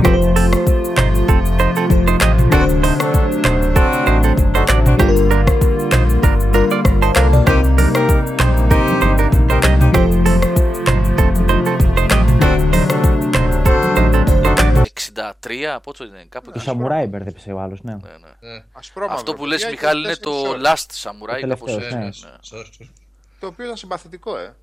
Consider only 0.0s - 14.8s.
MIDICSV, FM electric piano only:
0, 0, Header, 1, 2, 480
1, 0, Start_track
1, 0, Tempo, 618557
1, 36, Time_signature, 4, 2, 24, 8
1, 11520, End_track
2, 0, Start_track
2, 0, Title_t, "FM electric piano"
2, 0, Program_c, 0, 5
2, 0, Control_c, 0, 64, 127
2, 16, Note_on_c, 0, 53, 79
2, 29, Note_on_c, 0, 65, 70
2, 42, Note_on_c, 0, 69, 72
2, 46, Control_c, 0, 64, 0
2, 54, Note_on_c, 0, 71, 70
2, 100, Note_off_c, 0, 71, 0
2, 105, Note_on_c, 0, 72, 88
2, 174, Control_c, 0, 64, 127
2, 1437, Note_off_c, 0, 53, 0
2, 1443, Note_off_c, 0, 65, 0
2, 1450, Note_off_c, 0, 69, 0
2, 1467, Note_on_c, 0, 53, 60
2, 1473, Note_on_c, 0, 65, 55
2, 1476, Note_off_c, 0, 72, 0
2, 1479, Note_on_c, 0, 69, 54
2, 1486, Note_on_c, 0, 72, 68
2, 1937, Note_on_c, 0, 50, 79
2, 1950, Note_on_c, 0, 62, 73
2, 1951, Note_off_c, 0, 53, 0
2, 1954, Note_off_c, 0, 65, 0
2, 1957, Note_off_c, 0, 69, 0
2, 1961, Note_off_c, 0, 72, 0
2, 1963, Note_on_c, 0, 66, 74
2, 1964, Control_c, 0, 64, 0
2, 1976, Note_on_c, 0, 70, 69
2, 2021, Note_off_c, 0, 70, 0
2, 2026, Note_on_c, 0, 72, 83
2, 2101, Control_c, 0, 64, 127
2, 3835, Note_off_c, 0, 50, 0
2, 3842, Note_off_c, 0, 62, 0
2, 3848, Note_off_c, 0, 66, 0
2, 3856, Note_on_c, 0, 55, 74
2, 3869, Note_on_c, 0, 62, 71
2, 3880, Note_off_c, 0, 72, 0
2, 3882, Note_on_c, 0, 65, 72
2, 3885, Control_c, 0, 64, 0
2, 3895, Note_on_c, 0, 69, 69
2, 3941, Note_off_c, 0, 69, 0
2, 3945, Note_on_c, 0, 70, 84
2, 4030, Control_c, 0, 64, 127
2, 5042, Note_off_c, 0, 55, 0
2, 5048, Note_off_c, 0, 62, 0
2, 5055, Note_off_c, 0, 65, 0
2, 5066, Note_on_c, 0, 55, 59
2, 5072, Note_on_c, 0, 62, 53
2, 5075, Note_off_c, 0, 70, 0
2, 5079, Note_on_c, 0, 65, 54
2, 5085, Note_on_c, 0, 70, 64
2, 5317, Note_off_c, 0, 65, 0
2, 5320, Note_off_c, 0, 70, 0
2, 5447, Note_on_c, 0, 81, 69
2, 5452, Note_on_c, 0, 72, 58
2, 5550, Note_off_c, 0, 81, 0
2, 5552, Note_off_c, 0, 72, 0
2, 5556, Note_on_c, 0, 77, 75
2, 5561, Note_on_c, 0, 69, 62
2, 5681, Note_off_c, 0, 77, 0
2, 5684, Note_off_c, 0, 69, 0
2, 5688, Note_on_c, 0, 74, 71
2, 5693, Note_on_c, 0, 65, 63
2, 5776, Note_on_c, 0, 48, 74
2, 5789, Note_on_c, 0, 60, 70
2, 5791, Note_off_c, 0, 55, 0
2, 5794, Note_off_c, 0, 62, 0
2, 5802, Note_on_c, 0, 63, 70
2, 5806, Control_c, 0, 64, 0
2, 5815, Note_on_c, 0, 70, 86
2, 5916, Note_off_c, 0, 74, 0
2, 5918, Note_off_c, 0, 65, 0
2, 5929, Control_c, 0, 64, 127
2, 7675, Note_off_c, 0, 48, 0
2, 7681, Note_off_c, 0, 60, 0
2, 7688, Note_off_c, 0, 63, 0
2, 7694, Note_off_c, 0, 70, 0
2, 7697, Note_on_c, 0, 53, 79
2, 7710, Note_on_c, 0, 65, 74
2, 7723, Note_on_c, 0, 69, 71
2, 7727, Control_c, 0, 64, 0
2, 7736, Note_on_c, 0, 72, 85
2, 7853, Control_c, 0, 64, 127
2, 9595, Note_off_c, 0, 53, 0
2, 9602, Note_off_c, 0, 65, 0
2, 9608, Note_off_c, 0, 69, 0
2, 9615, Note_off_c, 0, 72, 0
2, 9615, Note_on_c, 0, 50, 80
2, 9628, Note_on_c, 0, 62, 73
2, 9641, Note_on_c, 0, 65, 58
2, 9645, Control_c, 0, 64, 0
2, 9655, Note_on_c, 0, 72, 87
2, 9692, Note_on_c, 0, 66, 69
2, 9694, Note_off_c, 0, 65, 0
2, 9800, Control_c, 0, 64, 127
2, 11036, Note_off_c, 0, 50, 0
2, 11043, Note_off_c, 0, 62, 0
2, 11057, Note_off_c, 0, 72, 0
2, 11066, Note_on_c, 0, 50, 61
2, 11069, Note_off_c, 0, 66, 0
2, 11072, Note_on_c, 0, 62, 53
2, 11079, Note_on_c, 0, 66, 54
2, 11085, Note_on_c, 0, 72, 64
2, 11520, Note_off_c, 0, 50, 0
2, 11520, Note_off_c, 0, 62, 0
2, 11520, Note_off_c, 0, 66, 0
2, 11520, Note_off_c, 0, 72, 0
2, 11520, End_track
0, 0, End_of_file